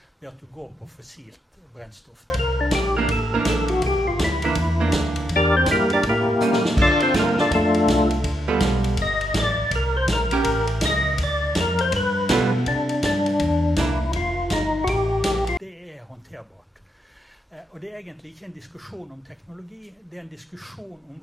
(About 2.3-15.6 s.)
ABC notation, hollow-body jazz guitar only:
X:1
M:4/4
L:1/8
Q:"Swing" 1/4=163
K:Cmix
V:1 name="Hollow-body jazz guitar"
z3 [E,B,D] z [E,B,D]3 | z3 [E,B,D] z [E,B,D]3 | z6 [G,B,^C] z | z2 [D,A,CF] z4 z |
z [G,=B,FA]3 z4 | z3 [_DGB]3 z2 | z6 [G,=B,FA] z | z6 [E,B,D] z |
z8 |]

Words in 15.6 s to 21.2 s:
Det er håndterbart. Eh, og det er egentlig ikke en diskusjon om teknologi, det er en diskusjon om